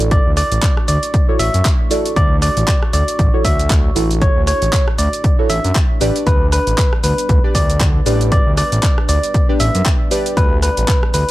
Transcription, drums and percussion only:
0.00 closed hi-hat medium
0.00 shaker soft
0.11 kick loud
0.11 closed hi-hat medium
0.11 shaker soft
0.37 cross-stick medium
0.37 open hi-hat loud
0.37 shaker medium
0.52 closed hi-hat medium
0.52 shaker soft
0.63 kick loud
0.63 clap loud
0.63 closed hi-hat medium
0.63 shaker soft
0.77 cross-stick medium
0.88 open hi-hat loud
0.88 shaker medium
1.03 closed hi-hat medium
1.03 shaker soft
1.14 kick loud
1.14 closed hi-hat medium
1.14 shaker soft
1.39 open hi-hat loud
1.39 shaker medium
1.54 closed hi-hat medium
1.54 shaker soft
1.65 kick loud
1.65 clap loud
1.65 closed hi-hat medium
1.65 shaker soft
1.91 open hi-hat loud
1.91 shaker medium
2.06 closed hi-hat medium
2.06 shaker soft
2.16 kick loud
2.16 closed hi-hat medium
2.16 shaker soft
2.42 cross-stick medium
2.42 open hi-hat loud
2.42 shaker medium
2.57 closed hi-hat medium
2.57 shaker soft
2.68 kick loud
2.68 clap loud
2.68 closed hi-hat medium
2.68 shaker soft
2.82 cross-stick medium
2.93 open hi-hat loud
2.93 shaker medium
3.08 closed hi-hat medium
3.08 shaker soft
3.19 kick loud
3.19 closed hi-hat medium
3.19 shaker soft
3.45 kick medium
3.45 open hi-hat loud
3.45 shaker medium
3.59 closed hi-hat medium
3.59 shaker soft
3.70 kick loud
3.70 clap loud
3.70 closed hi-hat medium
3.70 shaker soft
3.96 open hi-hat loud
3.96 shaker medium
4.11 closed hi-hat medium
4.11 shaker soft
4.22 kick loud
4.22 closed hi-hat medium
4.22 shaker soft
4.47 cross-stick medium
4.47 open hi-hat loud
4.47 shaker medium
4.62 closed hi-hat medium
4.62 shaker soft
4.73 kick loud
4.73 clap loud
4.73 closed hi-hat medium
4.73 shaker soft
4.88 cross-stick medium
4.98 open hi-hat loud
4.98 shaker medium
5.13 closed hi-hat medium
5.13 shaker soft
5.24 kick loud
5.24 closed hi-hat medium
5.24 shaker soft
5.50 open hi-hat loud
5.50 shaker medium
5.64 closed hi-hat medium
5.64 shaker soft
5.75 kick loud
5.75 clap loud
5.75 closed hi-hat soft
5.75 shaker soft
6.01 open hi-hat loud
6.01 shaker medium
6.16 closed hi-hat medium
6.16 shaker soft
6.27 kick loud
6.27 closed hi-hat medium
6.27 shaker soft
6.52 cross-stick medium
6.52 open hi-hat loud
6.52 shaker medium
6.67 closed hi-hat medium
6.67 shaker soft
6.78 kick loud
6.78 clap loud
6.78 closed hi-hat medium
6.78 shaker soft
6.93 cross-stick medium
7.04 open hi-hat loud
7.04 shaker medium
7.18 closed hi-hat medium
7.18 shaker soft
7.29 kick loud
7.29 closed hi-hat soft
7.29 shaker soft
7.55 kick medium
7.55 open hi-hat loud
7.55 shaker medium
7.70 closed hi-hat medium
7.70 shaker soft
7.80 kick loud
7.80 clap loud
7.80 closed hi-hat medium
7.80 shaker soft
8.06 open hi-hat loud
8.06 shaker medium
8.21 closed hi-hat medium
8.21 shaker soft
8.32 kick loud
8.32 closed hi-hat medium
8.32 shaker soft
8.57 cross-stick medium
8.57 open hi-hat loud
8.57 shaker medium
8.72 closed hi-hat medium
8.72 shaker soft
8.83 kick loud
8.83 clap loud
8.83 closed hi-hat medium
8.83 shaker soft
8.98 cross-stick medium
9.09 open hi-hat loud
9.09 shaker medium
9.23 closed hi-hat medium
9.23 shaker soft
9.34 kick loud
9.34 closed hi-hat medium
9.34 shaker soft
9.60 open hi-hat loud
9.60 shaker medium
9.75 closed hi-hat medium
9.75 shaker soft
9.86 kick loud
9.86 clap loud
9.86 closed hi-hat medium
9.86 shaker soft
10.11 open hi-hat loud
10.11 shaker medium
10.26 closed hi-hat medium
10.26 shaker soft
10.37 kick loud
10.37 closed hi-hat medium
10.37 shaker soft
10.63 cross-stick medium
10.63 open hi-hat loud
10.63 shaker medium
10.77 closed hi-hat medium
10.77 shaker soft
10.88 kick loud
10.88 clap loud
10.88 closed hi-hat medium
10.88 shaker soft
11.03 cross-stick medium
11.14 open hi-hat loud
11.14 shaker medium

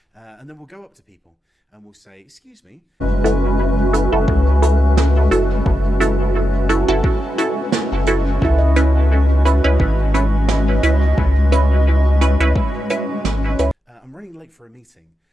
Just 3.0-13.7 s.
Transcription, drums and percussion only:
3.25 closed hi-hat medium
3.94 closed hi-hat medium
4.28 kick loud
4.63 closed hi-hat medium
4.97 snare loud
5.31 closed hi-hat medium
5.66 kick loud
6.01 closed hi-hat medium
6.69 closed hi-hat medium
7.04 kick loud
7.38 closed hi-hat medium
7.72 snare loud
8.06 closed hi-hat medium
8.42 kick loud
8.76 closed hi-hat medium
9.46 closed hi-hat medium
9.80 kick loud
10.14 closed hi-hat medium
10.49 snare medium
10.83 closed hi-hat medium
11.18 kick loud
11.52 closed hi-hat medium
12.21 closed hi-hat medium
12.56 kick loud
12.90 closed hi-hat medium
13.25 snare medium
13.59 closed hi-hat medium

